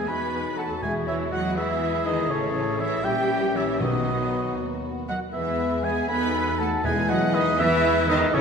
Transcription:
Already playing: G#4
0.07 E2 F#3 B3 D#4 F#4 B4 G#5 B5
0.57 A3 A4 F#5 A5
0.82 E2 G#3 E4 G#4 E5 G#5
1.07 E3 E4 C#5 E5
1.31 F#3 F#4 D#5 F#5
1.56 E3 E4 G#4 B4 E5
2.05 D#3 D#4 B4 D#5
2.29 A1 C#3 E3 C#4 E4 A4 C#5
2.79 E3 E4 C#5 E5
3.04 A#1 E3 G3 C#4 G4 E5 G5
3.55 E3 E4 C#5 E5
3.80 B1 B2 D#3 F#3 B3 D#4 F#4 B4 D#5
4.58 D#2
5.08 F#3 F#4 D#5 F#5
5.33 E2 E3 G#3 B3 E4 G#4 B4 E5
5.84 G#3 G#4 E5 G#5
6.09 E2 F#3 B3 D#4 A4 B4 G#5 B5
6.59 A3 A4 F#5 A5
6.84 E2 G#3 E4 G#4 B4 E5 G#5
7.08 F#3 F#4 D#5 F#5
7.33 D#3 D#4 B4 D#5
7.58 E3 G#3 E4 B4 E5
8.09 D#3 D#4 B4 D#5
8.33 A1 C#3 A3 C#4 E4 A4 C#5

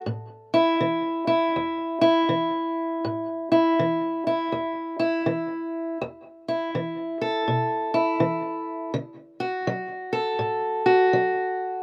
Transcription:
Already playing: A4
0.06 A2
0.54 E4
0.81 E3
1.27 E4
1.56 E2
2.01 E4
2.29 E3
3.05 A2
3.52 E4
3.79 E3
4.27 E4
4.52 E2
4.99 E4
5.26 E3
6.02 E2
6.48 E4
6.75 E3
7.22 A4
7.48 B2
7.94 E4
8.20 E3
8.94 D3
9.40 F#4
9.67 F#3
10.13 A4
10.39 A2
10.86 F#4
11.13 F#3

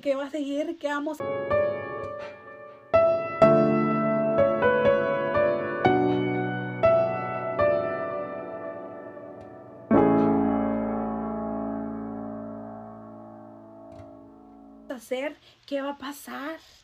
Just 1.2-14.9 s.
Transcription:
Already playing: G#4 A4 C#5
1.50 D5
2.94 E5
3.42 D3 F3 A3 E5
4.38 C#5
4.62 B4
4.85 C#5
5.34 D5
5.85 B2 F#3 D4 F#5
6.83 E5
7.59 D5
9.91 A1 A3 C#4
9.96 E4 G#4

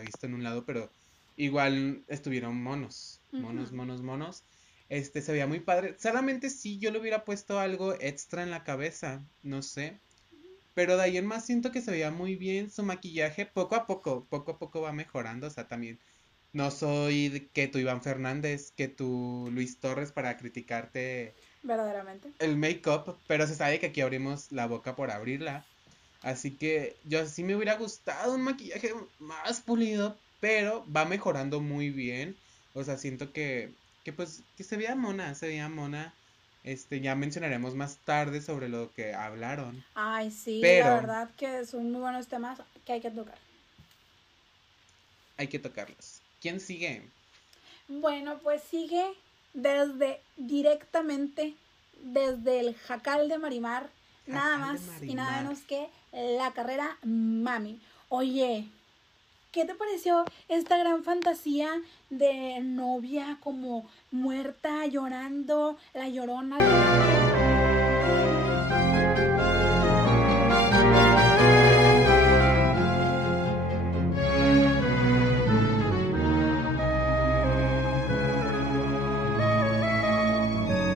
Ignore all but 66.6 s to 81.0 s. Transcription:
Already playing: B1 B2 G#3 F4
66.66 G#3 F4 B4 D5 F5
66.70 F4
67.00 E4 E5
67.11 D4 D5
67.17 C3
67.21 G3
67.26 E4
67.34 C2 C3 G3 C4 E4 C5 E5
68.01 G3 E4 F4 C5 F5
68.24 D#4 D#5
68.46 F4 F5
68.54 F2
68.58 G#3
68.63 F4
68.67 F1 G#3 F4 G4 C5 G5
68.71 F2 C4 C5 F5
68.92 G#3 F4 G#4 C5 G#5
69.15 G#3 F4 G4 C5 G5
69.37 F1 F2 G#3 F4 C5 F5 G#5
69.60 G#3 F4 C5
69.82 G#3 D#4 F4 C5 D#5
69.88 A#2
69.92 G3
69.97 G4
70.01 A#1 C#4 C#5
70.05 A#2 G3 A#3 G4 C#5 G5
70.28 G3 G4 C#5
70.49 G3 F4 G4 C#5 F5
70.71 A#1 A#2 G3 G4 A#4 C#5 G5 A#5
70.92 G3 F4 G4 C#5 F5
71.16 G3 G4 C#5 G5
71.21 B2
71.25 B3
71.29 F4
71.34 G#4 D5 G#5
71.38 B1 B2 B3 F4 D5 F5 G#5
71.61 B3 F4 D5
71.84 B3 F4 D5
71.88 C3
71.93 G3
71.98 E4
72.05 C2 C3 G3 C4 E4 G4 C5 E5 G5
72.30 G3 E4 C5
72.39 F4 F5
72.51 G3 E4 C5 E5
72.58 F3
72.63 G#3
72.67 F4
72.72 F1 G#3 F4 C5 F5 G#5
72.76 F2 C4
72.99 G#3 F4 C5
73.22 G#3 F4 C5
73.45 F1 F2 G#3 F4 C5
73.69 G#3 F4 C5
73.93 G#3 F4 C5
73.97 C#3
74.02 G#3
74.07 E4 C#5
74.15 C#2 C#3 C#4 C#5
74.80 B1 B2 B3 B4
75.28 C#3
75.33 F#3
75.37 D#4
75.42 A1 A4
75.46 A2 C#3 A3 A4
75.79 G#2 G#3 G#4
75.90 F#1 F#2 F#3 F#4
76.11 D#2 D#3 D#4
76.61 C3
76.66 G#3
76.70 D#4
76.75 C2 G#4 D#5
76.79 C3 D#4 G#5
77.44 C5
77.92 C#3
77.97 G#3
78.01 E4
78.05 C#2 E4 G#4 B4
78.10 C#3
78.42 A4
78.53 G#4
78.75 G#4
79.22 A2
79.27 A3
79.31 C#4
79.36 A1 G#4 D#5 C#6
79.40 A2 G#5
79.62 C#5
79.83 E5
80.03 D#5
80.52 F#2
80.56 A3
80.61 D#4
80.65 F#1 A4 C#5
80.69 F#2 D#4 A5 D#6

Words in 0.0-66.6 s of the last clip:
visto en un lado, pero igual estuvieron monos. Monos, monos, monos. Este se veía muy padre. Solamente sí yo le hubiera puesto algo extra en la cabeza. No sé. Pero de ahí en más siento que se veía muy bien. Su maquillaje poco a poco, poco a poco va mejorando. O sea, también no soy que tu Iván Fernández, que tu Luis Torres para criticarte Verdaderamente. el make-up, pero se sabe que aquí abrimos la boca por abrirla. Así que yo sí me hubiera gustado un maquillaje más pulido, pero va mejorando muy bien. O sea, siento que, que pues, que se veía mona, se veía mona. Este, ya mencionaremos más tarde sobre lo que hablaron. Ay, sí, Pero- la verdad que son muy buenos temas que hay que tocar. Hay que tocarlos. ¿Quién sigue? Bueno, pues sigue desde directamente desde el Jacal de Marimar, nada más y nada menos que la carrera Mami. Oye, ¿qué te pareció esta gran fantasía de novia como muerta, llorando, la llorona,